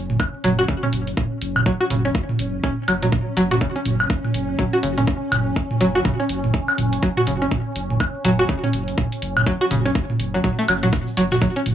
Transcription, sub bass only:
0.00 0.16 F#1 medium
0.44 0.65 F#1 medium
0.93 1.13 F#1 medium
1.42 1.62 F#1 medium
1.90 2.11 F#1 medium
2.39 2.60 F#1 medium
2.88 3.09 F#1 medium
3.37 3.57 F#1 medium
3.85 4.06 F#1 medium
4.34 4.55 F#1 medium
4.83 5.04 F#1 medium
5.32 5.52 F#1 medium
5.81 6.01 F#1 medium
6.29 6.50 F#1 medium
6.78 6.99 F#1 medium
7.27 7.48 F#1 medium
7.76 7.96 F#1 medium
8.25 8.45 F#1 medium
8.73 8.94 F#1 medium
9.22 9.43 F#1 medium
9.71 9.91 F#1 medium
10.20 10.40 F#1 medium
10.68 10.89 F#1 medium
11.17 11.38 F#1 medium
11.66 11.74 F#1 medium

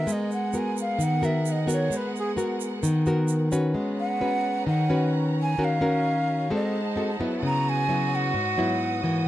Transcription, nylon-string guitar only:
0.00 0.50 B3 medium
0.00 0.50 F#4 medium
0.00 0.50 A#4 medium
0.07 0.97 G#3 medium
0.54 1.19 B3 medium
0.54 1.19 F#4 medium
0.54 1.19 A#4 medium
0.98 1.89 D#3 medium
1.22 1.65 B3 medium
1.22 1.65 F#4 medium
1.22 1.65 A#4 medium
1.67 2.33 B3 medium
1.67 2.33 F#4 medium
1.67 2.33 A#4 medium
1.90 2.80 G#3 medium
2.37 3.02 B3 medium
2.37 3.02 F#4 medium
2.37 3.03 A#4 medium
2.83 3.73 D#3 medium
3.07 3.49 B3 medium
3.07 3.49 F#4 medium
3.07 3.49 A#4 medium
3.52 4.17 C#4 medium
3.52 4.17 F#4 medium
3.52 4.17 B4 medium
3.74 4.64 G#3 medium
4.21 4.66 C#4 soft
4.21 4.67 F#4 soft
4.21 4.67 B4 medium
4.67 5.56 D#3 medium
4.90 5.55 C#4 medium
4.90 5.55 F#4 medium
4.90 5.55 B4 medium
5.58 6.48 D#3 medium
5.58 5.78 C#4 medium
5.58 5.78 F#4 medium
5.58 5.78 A#4 medium
5.81 6.46 C#4 medium
5.81 6.46 F#4 medium
5.81 6.47 A#4 medium
6.50 7.19 G#3 medium
6.50 6.80 C4 medium
6.50 6.80 F#4 medium
6.50 6.80 A4 medium
6.96 7.10 C4 medium
6.96 7.10 F#4 medium
6.96 7.10 A4 medium
7.20 7.85 F#3 medium
7.20 7.85 B3 medium
7.20 7.85 E4 medium
7.43 8.32 C#3 medium
7.89 8.34 F#3 soft
7.89 8.34 B3 soft
7.89 8.34 E4 medium
8.34 9.23 G#2 medium
8.58 8.99 F#3 medium
8.58 9.00 B3 medium
8.58 9.00 E4 medium
9.04 9.27 E3 medium
9.04 9.27 A#3 medium

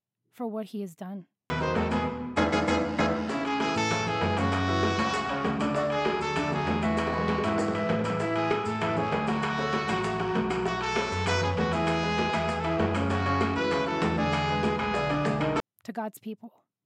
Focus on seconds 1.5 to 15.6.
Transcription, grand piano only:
1.60 1.85 D#3 medium
1.60 1.85 D#4 medium
1.60 1.86 F#4 medium
1.90 2.03 B2 medium
1.90 2.03 B3 medium
1.90 2.04 B4 medium
2.37 2.47 B3 loud
2.37 2.47 D4 medium
2.37 2.47 E4 medium
2.52 2.62 B3 medium
2.52 2.62 D4 loud
2.52 2.62 E4 medium
2.68 2.78 B3 medium
2.68 2.78 D4 loud
2.68 2.78 E4 medium
2.99 3.08 B3 loud
2.99 3.08 D4 loud
2.99 3.08 E4 loud
3.29 3.54 C#3 medium
3.29 3.55 C#4 medium
3.29 3.55 C#5 medium
3.60 3.85 E3 medium
3.60 3.85 E4 medium
3.60 3.86 A4 medium
3.91 4.04 C#3 medium
3.91 4.04 C#4 medium
3.91 4.04 C#5 medium
4.06 4.31 E3 medium
4.06 4.32 A3 medium
4.06 4.32 E4 medium
4.37 4.62 C#3 medium
4.37 4.62 C#4 medium
4.37 4.63 C#5 medium
4.68 4.93 E3 medium
4.68 4.93 E4 medium
4.68 4.93 F#4 medium
4.99 5.24 C#3 medium
4.99 5.24 C#4 medium
4.99 5.24 C#5 medium
5.30 5.55 C#3 medium
5.30 5.55 C#4 medium
5.30 5.55 C#5 medium
5.60 5.73 D3 medium
5.60 5.73 D4 medium
5.60 5.73 D5 medium
5.76 6.01 D3 medium
5.76 6.01 D4 medium
5.76 6.01 D5 medium
6.06 6.31 F#3 medium
6.06 6.31 F#4 medium
6.06 6.32 A4 medium
6.36 6.49 D3 medium
6.36 6.49 D4 medium
6.36 6.49 D5 medium
6.52 6.77 F#3 medium
6.52 6.77 A3 medium
6.52 6.77 F#4 medium
6.82 7.07 E3 medium
6.82 7.08 E4 medium
6.82 7.08 E5 medium
7.13 7.38 G#3 medium
7.13 7.39 G#4 medium
7.13 7.39 B4 medium
7.44 7.69 E3 medium
7.44 7.69 E4 medium
7.44 7.69 E5 medium
7.74 7.99 E3 medium
7.74 7.99 E4 medium
7.74 8.00 E5 medium
8.04 8.17 E3 medium
8.04 8.17 E4 medium
8.04 8.18 E5 medium
8.21 8.46 E3 medium
8.21 8.46 E4 medium
8.21 8.46 E5 medium
8.51 8.76 A3 medium
8.51 8.76 G#4 medium
8.51 8.76 A4 medium
8.81 8.94 E3 medium
8.81 8.94 E4 medium
8.81 8.94 E5 medium
8.97 9.22 A3 medium
8.97 9.22 G#4 medium
8.97 9.22 C#5 medium
9.28 9.53 F#3 medium
9.28 9.53 F#4 medium
9.28 9.53 F#5 medium
9.58 9.83 A3 medium
9.58 9.84 A4 medium
9.58 9.84 C#5 medium
9.89 10.14 F#3 medium
9.89 10.14 F#4 medium
9.89 10.14 F#5 medium
10.20 10.45 F#3 medium
10.20 10.45 F#4 medium
10.20 10.45 F#5 medium
10.50 10.63 F#3 medium
10.50 10.63 F#4 medium
10.50 10.63 F#5 medium
10.66 10.91 F#3 medium
10.66 10.91 F#4 medium
10.66 10.91 F#5 medium
10.96 11.21 B3 medium
10.96 11.21 B4 medium
10.96 11.21 C#5 medium
11.27 11.39 F#3 medium
11.27 11.40 F#4 medium
11.27 11.40 F#5 medium
11.42 11.67 B3 medium
11.42 11.67 B4 medium
11.42 11.67 C#5 medium
11.72 11.97 E3 medium
11.72 11.98 E4 medium
11.72 11.98 E5 medium
12.03 12.28 G#3 medium
12.03 12.28 G#4 medium
12.03 12.28 B4 medium
12.34 12.59 E3 medium
12.34 12.59 E4 medium
12.34 12.59 E5 medium
12.64 12.89 E3 medium
12.64 12.90 E4 medium
12.64 12.90 E5 medium
12.96 13.08 C#3 medium
12.96 13.08 C#4 medium
12.96 13.09 C#5 medium
13.10 13.23 C#3 medium
13.10 13.23 C#4 medium
13.10 13.23 C#5 medium
13.26 13.51 C#3 loud
13.26 13.51 C#4 medium
13.26 13.51 C#5 medium
13.56 13.69 E3 medium
13.56 13.69 E4 medium
13.56 13.69 F#4 medium
13.71 13.84 C#3 medium
13.71 13.84 C#4 medium
13.71 13.84 C#5 medium
13.87 14.12 E3 medium
13.87 14.12 E4 medium
13.87 14.12 F#4 medium
14.17 14.43 D3 medium
14.17 14.43 D4 medium
14.17 14.43 D5 medium
14.48 14.74 G#3 medium
14.48 14.74 G#4 medium
14.48 14.74 B4 medium
14.79 14.92 G#3 medium
14.79 14.92 G#4 medium
14.79 14.92 B4 medium
14.94 15.07 D3 medium
14.94 15.07 D4 medium
14.94 15.08 D5 medium
15.10 15.35 D3 medium
15.10 15.35 D4 medium
15.10 15.36 D5 medium
15.40 15.53 D#3 medium
15.40 15.53 D#4 medium
15.40 15.54 D#5 medium
15.56 15.60 D#3 medium
15.56 15.60 D#4 medium
15.56 15.60 D#5 medium

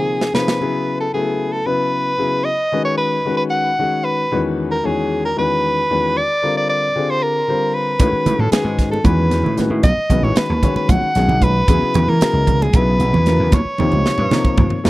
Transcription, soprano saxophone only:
0.00 0.32 G#4 loud
0.34 0.97 B4 medium
1.00 1.13 A4 medium
1.14 1.54 G#4 medium
1.53 1.68 A4 medium
1.66 2.46 B4 medium
2.45 2.84 D#5 loud
2.85 2.97 C#5 medium
2.97 3.35 B4 medium
3.37 3.43 B4 medium
3.50 4.06 F#5 loud
4.04 4.43 B4 medium
4.71 4.87 A#4 medium
4.86 5.24 G#4 medium
5.25 5.36 A#4 medium
5.38 6.19 B4 loud
6.17 6.56 D5 loud
6.57 6.68 D5 medium
6.69 7.11 D5 medium
7.10 7.24 C5 medium
7.23 7.76 A#4 medium
7.74 8.42 B4 medium
8.40 8.51 A4 medium
8.52 8.89 G#4 medium
8.91 9.07 A4 medium
9.05 9.57 B4 medium
9.83 10.25 D#5 loud
10.24 10.39 C#5 medium
10.37 10.76 B4 medium
10.76 10.92 B4 medium
10.90 11.45 F#5 loud
11.43 12.11 B4 loud
12.09 12.64 A#4 loud
12.63 12.77 G#4 medium
12.76 13.56 B4 medium
13.54 14.89 C#5 medium

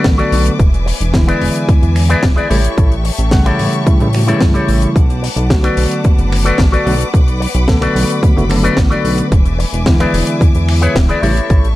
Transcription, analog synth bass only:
0.05 0.23 A1 loud
0.32 0.50 B1 medium
0.59 0.93 E1 loud
1.01 1.34 E1 medium
1.41 1.50 E1 medium
1.68 1.80 E2 soft
1.82 2.16 E2 medium
2.23 2.41 D1 loud
2.50 2.68 A1 medium
2.78 3.11 A1 loud
3.19 3.52 A1 medium
3.59 3.68 A1 medium
4.00 4.34 A2 medium
4.41 4.59 G1 loud
4.69 4.87 A1 medium
4.96 5.29 B1 loud
5.36 5.70 B1 medium
5.77 5.87 B1 medium
6.05 6.16 F#1 soft
6.18 6.52 F#1 medium
6.59 6.77 A1 loud
6.86 7.04 B1 medium
7.14 7.47 B1 loud
7.55 7.88 B1 medium
7.95 8.05 B1 medium
8.36 8.70 F#1 medium
8.77 8.95 A1 loud
9.05 9.23 B1 medium
9.32 9.65 E1 loud
9.73 10.06 E1 medium
10.14 10.23 E1 loud
10.41 10.52 E2 soft
10.55 10.88 E2 medium
10.95 11.13 D1 loud
11.23 11.41 A1 medium
11.50 11.75 A1 loud

